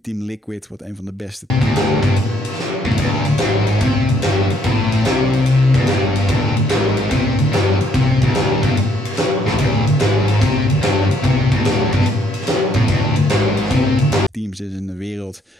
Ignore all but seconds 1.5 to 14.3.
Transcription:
1.50 1.60 C3 loud
1.61 2.00 D1 medium
1.61 2.01 D2 loud
1.61 kick medium
1.61 ride medium
1.76 snare loud
1.76 ride medium
2.01 2.15 G1 medium
2.01 2.15 G2 medium
2.01 kick loud
2.01 ride medium
2.16 ride medium
2.45 ride medium
2.53 snare soft
2.59 snare medium
2.85 2.98 A1 medium
2.85 2.98 A2 loud
2.85 kick medium
2.92 kick medium
2.98 3.24 D1 medium
2.98 3.26 D2 medium
2.98 kick loud
2.98 ride loud
3.25 3.39 D1 medium
3.25 3.41 D2 medium
3.25 ride medium
3.38 3.78 G#1 medium
3.38 3.81 G#2 loud
3.38 snare loud
3.38 ride medium
3.67 ride medium
3.81 4.07 C2 medium
3.81 4.09 C3 loud
3.81 kick loud
3.81 ride medium
4.09 4.22 D1 medium
4.09 4.21 D2 medium
4.09 ride medium
4.22 4.49 G1 medium
4.22 4.50 G2 loud
4.22 snare loud
4.22 ride medium
4.50 muted distorted electric guitar stroke medium
4.50 muted picked electric bass stroke soft
4.50 ride medium
4.64 5.03 A1 medium
4.64 5.05 A2 loud
4.64 kick loud
4.64 ride medium
4.92 ride medium
5.05 5.71 C2 medium
5.05 5.74 C3 loud
5.05 snare loud
5.05 ride medium
5.33 ride medium
5.46 ride medium
5.74 5.87 D1 medium
5.74 5.88 D2 medium
5.74 kick loud
5.74 ride medium
5.87 6.26 G1 medium
5.87 6.28 G2 loud
5.87 snare loud
5.87 ride medium
6.16 ride medium
6.28 6.55 D1 medium
6.28 6.55 D2 loud
6.28 kick loud
6.28 ride loud
6.56 6.69 D1 medium
6.56 6.67 D2 medium
6.56 ride medium
6.69 7.09 G#1 medium
6.69 7.10 G#2 loud
6.69 snare loud
6.69 ride medium
6.97 ride medium
7.11 7.36 C2 medium
7.11 7.38 C3 loud
7.11 kick loud
7.11 ride medium
7.37 7.51 D1 medium
7.37 7.50 D2 medium
7.37 ride medium
7.52 7.78 G1 medium
7.52 7.79 G2 loud
7.52 snare loud
7.52 ride medium
7.80 muted distorted electric guitar stroke medium
7.80 muted picked electric bass stroke soft
7.80 ride medium
7.94 8.20 C2 medium
7.94 8.21 C3 loud
7.94 kick loud
7.94 ride medium
8.22 8.60 D1 medium
8.22 8.62 D2 loud
8.22 kick loud
8.22 ride medium
8.35 snare loud
8.35 ride medium
8.63 8.76 G1 medium
8.63 8.76 G2 loud
8.63 kick loud
8.63 ride medium
8.77 ride medium
9.05 ride medium
9.13 snare soft
9.17 snare loud
9.17 ride medium
9.46 9.58 A1 medium
9.46 9.58 A2 loud
9.46 snare medium
9.52 floor tom medium
9.58 9.85 D1 medium
9.58 9.85 D2 loud
9.58 kick loud
9.58 ride loud
9.86 9.99 D1 medium
9.86 9.98 D2 medium
9.86 ride medium
9.99 10.39 G#1 medium
9.99 10.40 G#2 loud
9.99 snare loud
9.99 ride medium
10.28 ride medium
10.40 10.67 C2 medium
10.40 10.68 C3 medium
10.40 kick loud
10.40 ride medium
10.68 10.82 D1 medium
10.68 10.80 D2 medium
10.68 ride medium
10.81 11.09 G1 medium
10.81 11.09 G2 loud
10.81 snare loud
10.81 ride medium
11.09 muted distorted electric guitar stroke medium
11.09 muted picked electric bass stroke soft
11.09 ride medium
11.22 11.50 C2 loud
11.22 11.50 C3 loud
11.22 kick loud
11.22 ride medium
11.51 11.90 D1 medium
11.51 11.92 D2 loud
11.51 kick loud
11.51 ride medium
11.65 snare loud
11.65 ride medium
11.92 12.06 G1 medium
11.92 12.06 G2 loud
11.92 kick loud
11.92 ride medium
12.01 snare soft
12.06 ride medium
12.34 ride medium
12.41 snare soft
12.47 snare loud
12.47 ride medium
12.74 12.88 A1 medium
12.74 12.88 A2 loud
12.74 kick loud
12.74 ride medium
12.88 13.14 D1 medium
12.88 13.16 D2 loud
12.88 kick loud
12.88 ride medium
13.16 13.29 D1 medium
13.16 13.28 D2 medium
13.16 ride medium
13.29 13.69 G#1 medium
13.29 13.71 G#2 loud
13.29 snare loud
13.29 ride medium
13.57 ride medium
13.65 snare soft
13.70 13.97 C2 medium
13.70 13.98 C3 loud
13.70 kick loud
13.70 ride loud
13.98 14.11 D1 medium
13.98 14.10 D2 medium
13.98 ride medium
14.11 14.27 G1 medium
14.11 14.27 G2 medium
14.11 snare loud
14.11 ride medium

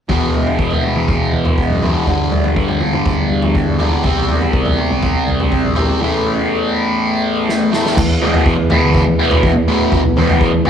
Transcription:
0.09 1.81 E2 medium
0.09 0.31 E2 medium
0.09 7.96 E2 medium
0.09 1.82 B2 medium
0.09 1.81 E3 medium
0.09 kick medium
0.09 floor tom medium
0.34 floor tom medium
0.46 floor tom medium
0.59 0.81 E2 medium
0.59 kick loud
0.71 floor tom medium
0.83 mid tom medium
0.96 1.18 E2 medium
0.96 mid tom medium
1.08 kick loud
1.08 floor tom medium
1.33 1.55 E2 medium
1.45 floor tom medium
1.58 kick medium
1.70 1.92 F#2 medium
1.82 2.07 E2 medium
1.82 2.07 B2 medium
1.82 2.06 E3 medium
1.82 floor tom medium
1.94 mid tom medium
2.07 2.29 G2 medium
2.07 3.78 G2 medium
2.07 3.79 D3 medium
2.07 3.78 G3 medium
2.07 kick medium
2.07 floor tom medium
2.32 floor tom medium
2.44 floor tom medium
2.56 2.78 G2 medium
2.56 kick loud
2.68 floor tom medium
2.80 mid tom medium
2.93 3.15 G2 medium
2.93 mid tom medium
3.06 kick loud
3.06 floor tom medium
3.30 3.52 G2 medium
3.42 floor tom medium
3.55 kick loud
3.66 3.88 G2 medium
3.79 4.04 G2 medium
3.79 4.03 D3 medium
3.79 4.03 G3 medium
3.79 floor tom medium
3.92 mid tom medium
4.04 4.26 C2 medium
4.04 5.75 C3 medium
4.04 5.76 G3 medium
4.04 5.75 C4 medium
4.04 kick loud
4.04 floor tom medium
4.29 floor tom medium
4.41 floor tom medium
4.53 4.75 C2 medium
4.53 kick medium
4.65 floor tom medium
4.78 mid tom medium
4.90 5.12 C2 medium
4.90 mid tom medium
5.02 kick medium
5.02 floor tom medium
5.27 5.49 C2 medium
5.40 floor tom medium
5.52 kick medium
5.65 5.86 A#1 medium
5.76 6.01 C3 medium
5.76 6.00 G3 medium
5.76 5.99 C4 medium
5.76 floor tom medium
5.88 mid tom medium
6.01 7.71 A2 medium
6.01 7.72 E3 medium
6.01 7.71 A3 medium
7.49 snare medium
7.72 7.97 A2 medium
7.72 7.96 E3 medium
7.72 7.95 A3 medium
7.72 snare medium
7.86 snare medium
7.96 8.19 E2 medium
7.96 10.69 E2 medium
7.96 10.69 A3 medium
7.96 10.69 B3 medium
7.96 10.69 E4 medium
7.96 10.69 B4 medium
7.96 kick loud
7.96 floor tom medium
7.96 crash loud
8.22 8.54 E2 medium
8.22 8.54 B2 medium
8.22 8.53 E3 medium
8.22 mid tom medium
8.34 floor tom medium
8.46 8.67 E2 medium
8.46 kick loud
8.70 9.03 E2 medium
8.70 9.03 B2 medium
8.70 9.02 E3 medium
8.70 floor tom medium
8.70 mid tom medium
8.82 9.04 D2 medium
8.94 kick loud
8.94 floor tom medium
9.19 9.51 E2 medium
9.19 9.51 B2 medium
9.19 9.51 E3 medium
9.31 floor tom medium
9.43 9.65 E2 medium
9.43 kick loud
9.67 10.01 E2 medium
9.67 9.89 A2 medium
9.67 10.00 B2 medium
9.67 10.00 E3 medium
9.92 kick loud
9.92 floor tom medium
10.04 10.15 B1 medium
10.17 10.38 E2 medium
10.17 10.49 E2 medium
10.17 10.49 B2 medium
10.17 10.49 E3 medium
10.17 mid tom medium
10.29 floor tom medium
10.41 10.62 E2 medium
10.41 kick loud
10.65 10.69 B2 medium
10.65 10.69 E3 medium
10.65 floor tom medium
10.65 mid tom medium

